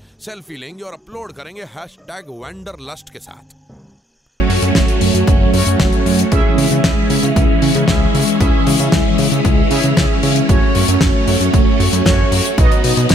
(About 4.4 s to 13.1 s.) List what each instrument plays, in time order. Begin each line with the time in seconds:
Already playing: string machine F#3 A3 C#4, analog polysynth A3 C#4 F#4 C#5
4.49 analog synth bass F#2, open hi-hat
4.62 analog synth bass F#2, closed hi-hat
4.75 analog synth bass F#1, kick, snare, closed hi-hat
4.88 closed hi-hat
5.01 analog synth bass F#2, open hi-hat
5.14 analog synth bass F#2, closed hi-hat
5.27 analog synth bass F#1, kick, closed hi-hat
5.53 analog synth bass F#2, analog polysynth A3 C#4 F#4 C#5, open hi-hat
5.67 analog synth bass F#2, closed hi-hat
5.80 analog synth bass F#1, kick, snare, closed hi-hat
5.93 closed hi-hat
6.06 analog synth bass F#2, open hi-hat
6.19 closed hi-hat
6.32 analog synth bass C#2, string machine E3 G#3 C#4, analog polysynth C#4 E4 G#4 E5, kick, closed hi-hat
6.58 analog synth bass C#3, open hi-hat
6.71 analog synth bass C#3, closed hi-hat
6.84 analog synth bass C#2, kick, snare, closed hi-hat
7.10 analog synth bass C#3, open hi-hat
7.23 analog synth bass C#3, closed hi-hat
7.36 analog synth bass C#2, kick, closed hi-hat
7.62 analog synth bass C#3, open hi-hat
7.75 analog synth bass C#3, closed hi-hat
7.88 analog synth bass C#2, analog polysynth C#4 E4 G#4 E5, kick, snare, closed hi-hat
8.14 analog synth bass C#3, open hi-hat
8.28 closed hi-hat
8.40 analog synth bass C#2, analog polysynth C#4 E4 G#4 E5, kick, closed hi-hat
8.67 analog synth bass C#3, open hi-hat
8.80 analog synth bass C#3, closed hi-hat
8.92 analog synth bass C#2, kick, snare, closed hi-hat
9.18 analog synth bass C#3, open hi-hat
9.32 analog synth bass C#3, closed hi-hat
9.45 analog synth bass C#2, kick, closed hi-hat
9.71 analog synth bass C#3, analog polysynth C#4 E4 G#4 E5, open hi-hat
9.83 analog synth bass C#3, closed hi-hat
9.97 analog synth bass C#2, kick, snare, closed hi-hat
10.23 analog synth bass C#3, open hi-hat
10.36 closed hi-hat
10.49 analog synth bass F#1, string machine F#3 A3, analog polysynth A3 C#4 F#4 C#5, kick, closed hi-hat
10.75 analog synth bass F#2, open hi-hat
10.88 analog synth bass F#2, closed hi-hat
11.01 analog synth bass F#1, kick, snare, closed hi-hat
11.27 analog synth bass F#2, open hi-hat
11.41 analog synth bass F#2, closed hi-hat
11.53 analog synth bass F#1, kick, closed hi-hat
11.80 analog synth bass F#2, open hi-hat
11.93 analog synth bass F#2, closed hi-hat
12.06 analog synth bass F#1, analog polysynth A3 C#4 F#4 C#5, kick, snare, closed hi-hat
12.32 analog synth bass F#2, open hi-hat
12.45 closed hi-hat
12.58 analog synth bass B1, string machine B3 D#4, analog polysynth B3 D#4 F#4 D#5, kick, closed hi-hat
12.72 closed hi-hat
12.84 analog synth bass B2, open hi-hat
12.97 analog synth bass B2, closed hi-hat
13.09 analog synth bass B1, kick, snare, closed hi-hat